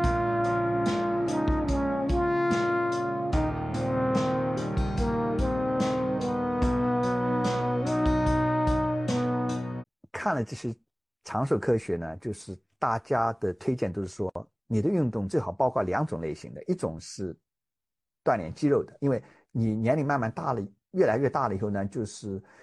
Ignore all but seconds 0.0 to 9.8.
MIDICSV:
0, 0, Header, 1, 6, 480
1, 0, Start_track
1, 0, Tempo, 821918
1, 26, Time_signature, 4, 2, 24, 8
1, 5748, End_track
2, 0, Start_track
2, 0, Title_t, "Steel-string acoustic guitar"
2, 0, Program_c, 0, 25
2, 23, Note_on_c, 0, 46, 79
2, 26, Note_on_c, 0, 65, 62
2, 261, Note_on_c, 0, 61, 58
2, 502, Note_on_c, 0, 56, 55
2, 730, Note_off_c, 0, 61, 0
2, 737, Note_on_c, 0, 61, 48
2, 971, Note_off_c, 0, 56, 0
2, 978, Note_on_c, 0, 56, 50
2, 1210, Note_off_c, 0, 61, 0
2, 1217, Note_on_c, 0, 61, 56
2, 1451, Note_off_c, 0, 56, 0
2, 1458, Note_on_c, 0, 56, 62
2, 1694, Note_off_c, 0, 61, 0
2, 1701, Note_on_c, 0, 61, 54
2, 1939, Note_on_c, 0, 51, 71
2, 1941, Note_off_c, 0, 65, 0
2, 1943, Note_on_c, 0, 67, 66
2, 1944, Note_off_c, 0, 46, 0
2, 1990, Note_off_c, 0, 56, 0
2, 1992, Note_off_c, 0, 61, 0
2, 2187, Note_on_c, 0, 63, 55
2, 2426, Note_on_c, 0, 58, 58
2, 2666, Note_off_c, 0, 63, 0
2, 2669, Note_on_c, 0, 61, 55
2, 2787, Note_off_c, 0, 61, 0
2, 2787, Note_on_c, 0, 63, 44
2, 2898, Note_off_c, 0, 58, 0
2, 2905, Note_on_c, 0, 58, 57
2, 3141, Note_off_c, 0, 63, 0
2, 3148, Note_on_c, 0, 63, 57
2, 3385, Note_off_c, 0, 58, 0
2, 3622, Note_off_c, 0, 63, 0
2, 3624, Note_on_c, 0, 63, 58
2, 3864, Note_off_c, 0, 67, 0
2, 3866, Note_on_c, 0, 47, 81
2, 3870, Note_on_c, 0, 66, 70
2, 3983, Note_off_c, 0, 51, 0
2, 4105, Note_off_c, 0, 63, 0
2, 4107, Note_on_c, 0, 63, 58
2, 4348, Note_on_c, 0, 59, 59
2, 4585, Note_off_c, 0, 63, 0
2, 4587, Note_on_c, 0, 61, 58
2, 4708, Note_off_c, 0, 61, 0
2, 4708, Note_on_c, 0, 63, 48
2, 4820, Note_off_c, 0, 59, 0
2, 4827, Note_on_c, 0, 59, 59
2, 5057, Note_off_c, 0, 63, 0
2, 5064, Note_on_c, 0, 63, 57
2, 5299, Note_off_c, 0, 59, 0
2, 5306, Note_on_c, 0, 59, 56
2, 5535, Note_off_c, 0, 63, 0
2, 5542, Note_on_c, 0, 63, 60
2, 5748, Note_off_c, 0, 47, 0
2, 5748, Note_off_c, 0, 59, 0
2, 5748, Note_off_c, 0, 63, 0
2, 5748, Note_off_c, 0, 66, 0
2, 5748, End_track
3, 0, Start_track
3, 0, Title_t, "Trombone"
3, 0, Program_c, 1, 57
3, 0, Note_on_c, 1, 65, 94
3, 750, Note_on_c, 1, 63, 83
3, 758, Note_off_c, 1, 65, 0
3, 979, Note_on_c, 1, 61, 87
3, 988, Note_off_c, 1, 63, 0
3, 1224, Note_on_c, 1, 65, 106
3, 1233, Note_off_c, 1, 61, 0
3, 1943, Note_off_c, 1, 65, 0
3, 1946, Note_on_c, 1, 63, 85
3, 2040, Note_off_c, 1, 63, 0
3, 2179, Note_on_c, 1, 60, 96
3, 2721, Note_off_c, 1, 60, 0
3, 2904, Note_on_c, 1, 58, 77
3, 3153, Note_on_c, 1, 60, 84
3, 3162, Note_off_c, 1, 58, 0
3, 3618, Note_off_c, 1, 60, 0
3, 3622, Note_on_c, 1, 59, 92
3, 4588, Note_on_c, 1, 63, 97
3, 4597, Note_off_c, 1, 59, 0
3, 5304, Note_off_c, 1, 63, 0
3, 5308, Note_on_c, 1, 59, 76
3, 5607, Note_off_c, 1, 59, 0
3, 5748, End_track
4, 0, Start_track
4, 0, Title_t, "Analog synth pad"
4, 0, Program_c, 2, 89
4, 0, Note_on_c, 2, 56, 72
4, 20, Note_on_c, 2, 49, 79
4, 27, Note_on_c, 2, 61, 83
4, 1924, Note_off_c, 2, 56, 0
4, 1927, Note_off_c, 2, 61, 0
4, 1949, Note_on_c, 2, 55, 78
4, 1949, Note_on_c, 2, 63, 88
4, 3839, Note_off_c, 2, 49, 0
4, 3848, Note_off_c, 2, 55, 0
4, 3864, Note_on_c, 2, 47, 83
4, 3864, Note_on_c, 2, 54, 78
4, 5748, Note_off_c, 2, 47, 0
4, 5748, Note_off_c, 2, 54, 0
4, 5748, Note_off_c, 2, 63, 0
4, 5748, End_track
5, 0, Start_track
5, 0, Title_t, "Grand piano"
5, 0, Program_c, 3, 0
5, 0, Control_c, 3, 64, 127
5, 22, Note_on_c, 3, 46, 55
5, 24, Note_on_c, 3, 34, 52
5, 32, Control_c, 3, 64, 0
5, 144, Control_c, 3, 64, 127
5, 263, Note_on_c, 3, 53, 54
5, 495, Note_off_c, 3, 46, 0
5, 503, Note_on_c, 3, 46, 55
5, 734, Note_off_c, 3, 53, 0
5, 743, Note_on_c, 3, 53, 51
5, 1441, Note_off_c, 3, 46, 0
5, 1462, Note_on_c, 3, 46, 48
5, 1681, Note_off_c, 3, 53, 0
5, 1922, Note_off_c, 3, 34, 0
5, 1929, Note_off_c, 3, 46, 0
5, 1944, Note_on_c, 3, 27, 57
5, 1945, Note_on_c, 3, 39, 62
5, 1952, Control_c, 3, 64, 0
5, 2056, Control_c, 3, 64, 127
5, 2186, Note_on_c, 3, 46, 56
5, 2427, Note_on_c, 3, 51, 63
5, 2666, Note_on_c, 3, 55, 53
5, 3122, Note_off_c, 3, 46, 0
5, 3363, Note_off_c, 3, 51, 0
5, 3384, Note_on_c, 3, 51, 49
5, 3602, Note_off_c, 3, 55, 0
5, 3841, Note_off_c, 3, 27, 0
5, 3842, Note_off_c, 3, 39, 0
5, 3850, Note_off_c, 3, 51, 0
5, 3864, Note_on_c, 3, 47, 62
5, 3866, Note_on_c, 3, 35, 55
5, 3872, Control_c, 3, 64, 0
5, 3981, Control_c, 3, 64, 127
5, 4107, Note_on_c, 3, 54, 49
5, 4337, Note_off_c, 3, 47, 0
5, 4345, Note_on_c, 3, 47, 58
5, 4577, Note_off_c, 3, 54, 0
5, 4586, Note_on_c, 3, 54, 52
5, 5282, Note_off_c, 3, 47, 0
5, 5306, Note_on_c, 3, 47, 56
5, 5522, Note_off_c, 3, 54, 0
5, 5748, Note_off_c, 3, 35, 0
5, 5748, Note_off_c, 3, 47, 0
5, 5748, End_track
6, 0, Start_track
6, 0, Title_t, "Drums"
6, 22, Note_on_c, 9, 42, 75
6, 23, Note_on_c, 9, 36, 97
6, 80, Note_off_c, 9, 42, 0
6, 81, Note_off_c, 9, 36, 0
6, 258, Note_on_c, 9, 42, 52
6, 316, Note_off_c, 9, 42, 0
6, 500, Note_on_c, 9, 42, 78
6, 505, Note_on_c, 9, 38, 94
6, 558, Note_off_c, 9, 42, 0
6, 564, Note_off_c, 9, 38, 0
6, 747, Note_on_c, 9, 42, 71
6, 806, Note_off_c, 9, 42, 0
6, 862, Note_on_c, 9, 36, 91
6, 921, Note_off_c, 9, 36, 0
6, 982, Note_on_c, 9, 42, 77
6, 985, Note_on_c, 9, 36, 76
6, 1041, Note_off_c, 9, 42, 0
6, 1043, Note_off_c, 9, 36, 0
6, 1221, Note_on_c, 9, 42, 71
6, 1224, Note_on_c, 9, 36, 74
6, 1279, Note_off_c, 9, 42, 0
6, 1282, Note_off_c, 9, 36, 0
6, 1464, Note_on_c, 9, 42, 80
6, 1468, Note_on_c, 9, 38, 100
6, 1523, Note_off_c, 9, 42, 0
6, 1526, Note_off_c, 9, 38, 0
6, 1704, Note_on_c, 9, 42, 66
6, 1763, Note_off_c, 9, 42, 0
6, 1942, Note_on_c, 9, 42, 88
6, 1945, Note_on_c, 9, 36, 93
6, 2001, Note_off_c, 9, 42, 0
6, 2003, Note_off_c, 9, 36, 0
6, 2183, Note_on_c, 9, 42, 59
6, 2242, Note_off_c, 9, 42, 0
6, 2421, Note_on_c, 9, 42, 72
6, 2426, Note_on_c, 9, 38, 92
6, 2479, Note_off_c, 9, 42, 0
6, 2485, Note_off_c, 9, 38, 0
6, 2669, Note_on_c, 9, 42, 70
6, 2727, Note_off_c, 9, 42, 0
6, 2785, Note_on_c, 9, 36, 80
6, 2843, Note_off_c, 9, 36, 0
6, 2903, Note_on_c, 9, 42, 72
6, 2906, Note_on_c, 9, 36, 73
6, 2961, Note_off_c, 9, 42, 0
6, 2965, Note_off_c, 9, 36, 0
6, 3144, Note_on_c, 9, 42, 70
6, 3146, Note_on_c, 9, 36, 78
6, 3203, Note_off_c, 9, 42, 0
6, 3204, Note_off_c, 9, 36, 0
6, 3385, Note_on_c, 9, 42, 83
6, 3388, Note_on_c, 9, 38, 104
6, 3444, Note_off_c, 9, 42, 0
6, 3447, Note_off_c, 9, 38, 0
6, 3626, Note_on_c, 9, 42, 71
6, 3685, Note_off_c, 9, 42, 0
6, 3866, Note_on_c, 9, 36, 99
6, 3866, Note_on_c, 9, 42, 80
6, 3924, Note_off_c, 9, 36, 0
6, 3925, Note_off_c, 9, 42, 0
6, 4105, Note_on_c, 9, 42, 57
6, 4164, Note_off_c, 9, 42, 0
6, 4345, Note_on_c, 9, 42, 74
6, 4351, Note_on_c, 9, 38, 96
6, 4404, Note_off_c, 9, 42, 0
6, 4409, Note_off_c, 9, 38, 0
6, 4591, Note_on_c, 9, 42, 74
6, 4650, Note_off_c, 9, 42, 0
6, 4705, Note_on_c, 9, 36, 84
6, 4763, Note_off_c, 9, 36, 0
6, 4826, Note_on_c, 9, 36, 73
6, 4826, Note_on_c, 9, 42, 81
6, 4884, Note_off_c, 9, 36, 0
6, 4884, Note_off_c, 9, 42, 0
6, 5064, Note_on_c, 9, 36, 85
6, 5064, Note_on_c, 9, 42, 66
6, 5122, Note_off_c, 9, 42, 0
6, 5123, Note_off_c, 9, 36, 0
6, 5303, Note_on_c, 9, 42, 87
6, 5306, Note_on_c, 9, 38, 102
6, 5361, Note_off_c, 9, 42, 0
6, 5364, Note_off_c, 9, 38, 0
6, 5542, Note_on_c, 9, 42, 71
6, 5601, Note_off_c, 9, 42, 0
6, 5748, End_track
0, 0, End_of_file